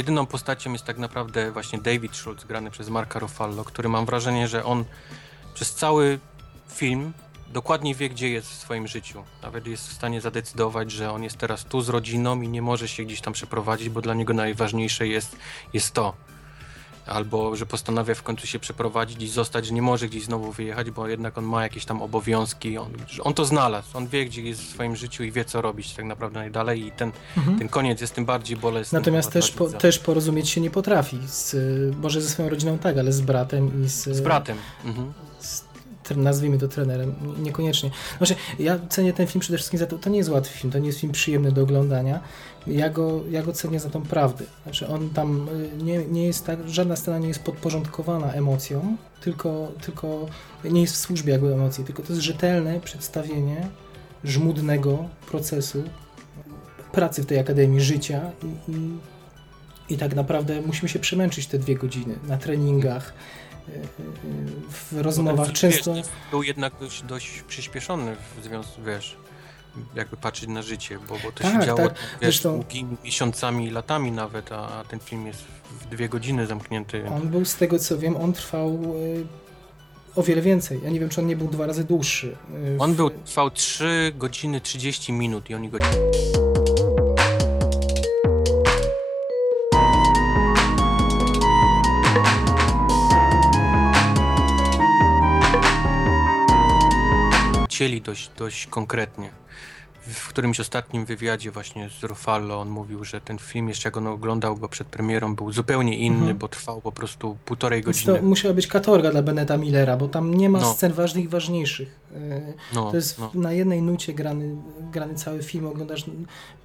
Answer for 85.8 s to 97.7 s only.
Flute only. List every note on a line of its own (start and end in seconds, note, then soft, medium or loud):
89.72 90.12 B5 loud
90.14 90.74 A#5 medium
90.78 91.37 C#6 medium
91.41 91.81 B5 loud
91.84 92.64 A#5 medium
93.10 93.50 A#5 loud
93.52 94.12 G#5 medium
94.16 94.75 B5 medium
94.79 95.19 A#5 loud
95.22 95.61 G5 medium
95.64 96.44 A#5 loud
96.48 96.88 B5 loud
96.90 97.50 A#5 medium
97.54 97.66 C#6 medium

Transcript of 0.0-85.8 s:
Jedyną postacią jest tak naprawdę właśnie David Schultz, grany przez Marka Ruffalo, który mam wrażenie, że on przez cały film dokładnie wie, gdzie jest w swoim życiu. Nawet jest w stanie zadecydować, że on jest teraz tu z rodziną i nie może się gdzieś tam przeprowadzić, bo dla niego najważniejsze jest, jest to. Albo, że postanawia w końcu się przeprowadzić i zostać, że nie może gdzieś znowu wyjechać, bo jednak on ma jakieś tam obowiązki. On, on to znalazł, on wie, gdzie jest w swoim życiu i wie, co robić tak naprawdę najdalej i ten, mhm. ten koniec jest tym bardziej bolesny. Natomiast też, po, też porozumieć się nie potrafi. Z, może ze swoją rodziną tak, ale z bratem i z... Z bratem. Mhm. Nazwijmy to trenerem, niekoniecznie. Znaczy, ja cenię ten film przede wszystkim za to, to nie jest łatwy film, to nie jest film przyjemny do oglądania. Ja go, ja go cenię za tą prawdę. Znaczy, on tam y, nie, nie jest tak, żadna scena nie jest podporządkowana emocją, tylko, tylko nie jest w służbie jakby emocji, tylko to jest rzetelne przedstawienie żmudnego procesu pracy w tej Akademii Życia i, i, i tak naprawdę musimy się przemęczyć te dwie godziny na treningach, w rozmowach no często... Wiesz, był jednak dość, dość przyspieszony w związku, wiesz, jakby patrzeć na życie, bo, bo to tak, się działo tak. wiesz, Zresztą... długimi miesiącami, latami nawet, a, ten film jest w dwie godziny zamknięty. On był, z tego co wiem, on trwał y, o wiele więcej. Ja nie wiem, czy on nie był dwa razy dłuższy. Y. On był, trwał 3 godziny 30 minut i oni go